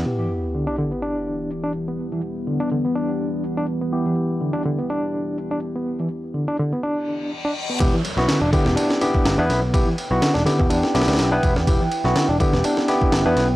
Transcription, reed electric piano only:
X:1
M:4/4
L:1/16
Q:"Swing 16ths" 1/4=124
K:Em
V:1 name="Reed electric piano"
z E, z2 D, D D, B, D4 z D z B,- | B, E, z2 D, D D, B, D4 z D z B,- | B, E, z2 D, D D, B, D4 z D z B,- | B, E, z2 D, D D, B, D4 z D z B, |
z E, z2 D, D D, B, D4 z D z B,- | B, E, z2 D, D D, B, D4 z D z B,- | B, E, z2 D, D D, B, D4 z D z B, |]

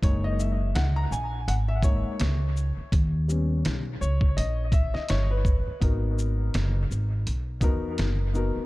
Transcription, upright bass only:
X:1
M:4/4
L:1/16
Q:"Swing 16ths" 1/4=83
K:G#m
V:1 name="Upright bass" clef=bass
F,,,4 C,,2 A,,,2 G,,,3 z C,,3 z | D,,4 B,,,2 C,,2 A,,,3 z =G,,,3 z | G,,,4 F,,,2 G,,,2 B,,,2 E,,2 F,,,3 z |]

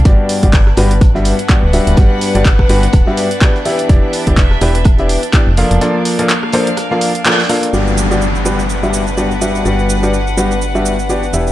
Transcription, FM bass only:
X:1
M:4/4
L:1/16
Q:"Swing 16ths" 1/4=125
K:G
V:1 name="FM bass" clef=bass
G,,, z2 G,,,3 G,,,4- G,,, z2 D,,, z D,,, | G,,, z2 G,,,3 G,,, z D,,, z6 z | E,,, z2 E,,,3 E,,,4- E,,, z2 =F,,, z F,,, | z16 |
G,,,16 | G,,,12- G,,,2 E,,,2 |]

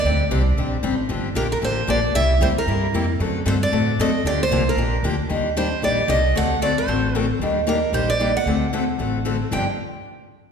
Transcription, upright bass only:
X:1
M:4/4
L:1/8
Q:"Swing" 1/4=228
K:Gm
V:1 name="Upright bass" clef=bass
D,,2 C,,2 B,,,2 A,,,2 | G,,,2 B,,,2 A,,,2 B,,,2 | C,,2 D,, z G,,2 F,,2 | ^F,,2 G,,2 A,,2 F,,2 |
D,,2 C,,2 B,,,2 D,,2 | E,,4 B,,,2 C,,2 | D,,4 A,,,4 | E,,4 B,,,4 |
D,,4 A,,,4 | G,,, z6 z |]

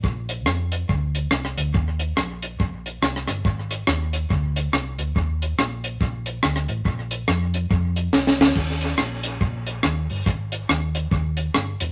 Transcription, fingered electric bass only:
X:1
M:4/4
L:1/8
Q:"Swing" 1/4=141
K:Eb
V:1 name="Fingered electric bass" clef=bass
B,,,2 F,,2 D,,2 C,, D,, | E,,2 B,,,2 B,,,2 C,, G,,, | A,,,2 E,,2 D,,2 C,, D,, | E,,2 B,,,2 B,,,2 D,, =A,,, |
B,,,2 F,,2 F,,2 C,, D,, | E,,2 B,,,2 B,,,2 E,, G,,, | A,,,2 E,,2 E,,2 G,,, _F,,, |]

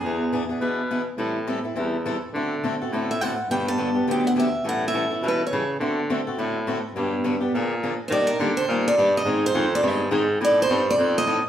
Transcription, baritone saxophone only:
X:1
M:4/4
L:1/8
Q:"Swing" 1/4=208
K:G
V:1 name="Baritone saxophone" clef=bass
E,,4 B,,4 | A,,4 E,,4 | D,4 A,,4 | G,,4 D,,4 |
A,,4 B,,2 ^C,2 | D,4 A,,4 | G,,4 _B,,4 | [K:Eb] E,2 D,2 B,,2 G,,2 |
A,,2 F,,2 G,,2 A,,2 | =A,,2 G,,2 F,,2 A,, z |]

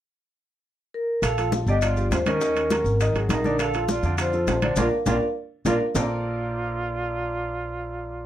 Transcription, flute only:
X:1
M:4/4
L:1/8
Q:1/4=204
K:Bb
V:1 name="Flute"
z8 | A2 z G F2 F _D- | _D4 z2 E2 | A2 F2 F4 |
F z F z3 F z | F8- | F8 |]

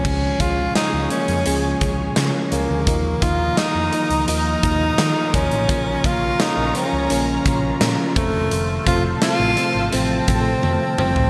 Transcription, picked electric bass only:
X:1
M:4/4
L:1/16
Q:1/4=85
K:Db
V:1 name="Picked electric bass" clef=bass
D,,2 D,,2 z D,, z F,, D,,2 D,,2 D, z D,, =D,, | E,,2 E,,2 z F,, z D,, E,,2 E,,2 E, z E,, =A,,, | B,,,2 B,,,2 z B,,, z D,, B,,,2 B,,,2 B,, z F,,, =E,,, | F,,,2 F,,,2 z =A,,, z _A,,, =A,,,2 A,,,2 F,, z F,,, A,,, |]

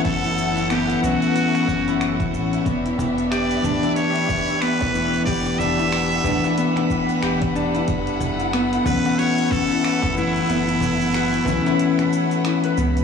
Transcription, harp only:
X:1
M:4/4
L:1/16
Q:"Swing 16ths" 1/4=92
K:F#phr
V:1 name="Harp"
E3 E B, E E z F z C E4 E | B, E E z G z D E4 E B, E E z | G z D E4 E B, E E z G z D E | z3 E B, E E z F z C E4 E |
B, E E z F z C E4 z E B B, z |]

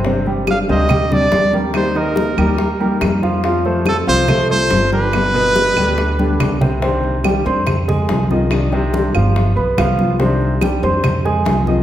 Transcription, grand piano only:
X:1
M:4/4
L:1/8
Q:1/4=142
K:Gphr
V:1 name="Grand piano"
[C,Cc] [G,G]2 [C,Cc] [G,G] [G,G]2 [G,GB]- | [G,GB] [E,Ee]2 [G,GB]2 [G,GB]2 [F,Ff] | [F,Ff] [=A,=Ac]2 [F,Ff] [A,Ac] [A,Ac]2 [D,DG]- | [D,DG] [=B,,=B,=B]2 [D,DG]2 [D,DG]2 [C,Cc] |
[K:Cm] [C,Cc]2 [G,Gg] [Ccc']2 [A,Aa]2 [E,e]- | [E,e] [C,Cc]2 [F,Ff]2 [=B,=B=b] [F,Ff]2 | [C,Cc]2 [G,Gg] [Ccc']2 [A,Aa]2 [E,e] |]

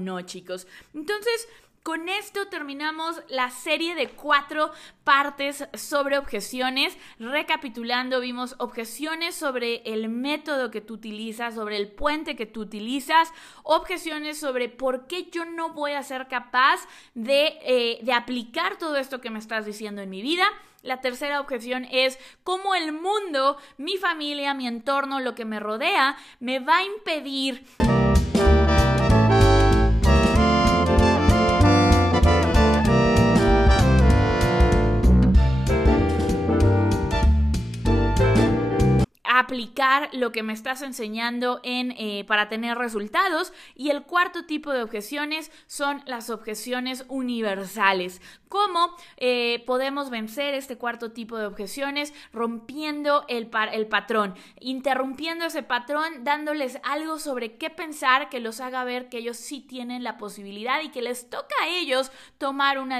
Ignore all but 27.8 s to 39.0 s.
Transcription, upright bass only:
X:1
M:4/4
L:1/8
Q:"Swing" 1/4=192
K:C
V:1 name="Upright bass" clef=bass
C,,2 E,,2 D,,2 C,,2 | A,,,2 G,,,2 A,,,2 ^C,, z | D,,2 E,,2 F,,2 A,, z | G,,2 F,,2 E,,2 D,,2 |
C,, z _B,,,2 A,,,2 C,,2 | G,,, z B,,,2 A,,,2 B,,,2 | [K:Cmix] C,,2 D,,2 E,,2 F,,2 | G,,2 (3E,, C,, B,,, D,,2 B,,,2 |
G,,,2 A,,,2 B,,,2 C,,2 |]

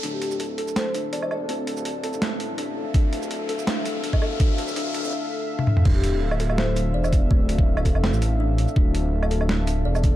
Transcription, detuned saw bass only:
X:1
M:4/4
L:1/16
Q:"Swing 16ths" 1/4=165
K:Dm
V:1 name="Detuned saw bass" clef=bass
D,,,12 E,,,4 | D,,,6- D,,, F,,,2 A,,,6 z | D,,,12 E,,,4 | D,,,6- D,,, F,,, z8 |
D,,,12 E,,,4 | D,,,6- D,,, F,,,2 A,,,6 z | D,,,12 E,,,4 |]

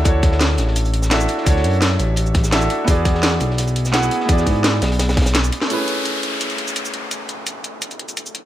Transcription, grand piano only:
X:1
M:4/4
L:1/8
Q:1/4=170
K:A
V:1 name="Grand piano"
[DEFAc]6 [DEFAe]2 | [DEFAc]6 [DEFAe]2 | [B,EFGd]6 [B,EFGf]2 | [B,EFGd]6 z2 |
[A,CEGB]8- | [A,CEGB]8 |]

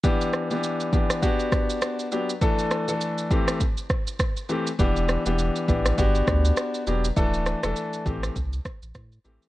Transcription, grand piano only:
X:1
M:4/4
L:1/16
Q:"Swing 16ths" 1/4=101
K:Em
V:1 name="Grand piano"
[E,B,DG]3 [E,B,DG]3 [E,B,DG]2 [B,DFG]6 [F,B,DG] z | [E,A,DA]3 [E,A,DA]3 [E,A,CG]2 z6 [E,A,CG] z | [E,B,DG]3 [E,B,DG]3 [E,B,DG]2 [B,DFG]6 [F,B,DG] z | [E,A,DA]3 [E,A,DA]3 [E,A,CG]2 z6 [E,A,CG] z |]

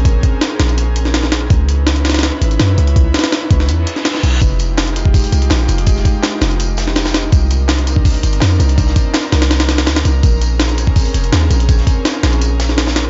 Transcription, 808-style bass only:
X:1
M:4/4
L:1/8
Q:1/4=165
K:Fm
V:1 name="808-style bass" clef=bass
B,,, z2 B,,,4- B,,, | D,,4 z A,,, _G,, D,,- | D,, z2 D,, _F,, z2 _C,, | F,,,4 z C,, B,,, F,,,- |
F,,, z2 F,,,4- F,,, | C,,4 z G,,, F,, C,,- | C,, z2 C,,3 =D,, C,, | B,,,4 z F,,, E,, B,,,- |
B,,, z2 B,,,4- B,,, |]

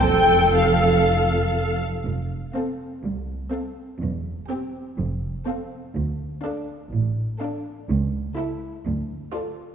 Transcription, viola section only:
X:1
M:4/4
L:1/8
Q:1/4=124
K:F
V:1 name="Viola section"
A6- A z | z2 C2 z2 C2 | z2 C2 z2 C2 | z2 D2 z2 D2 |
z2 E2 z2 F2 |]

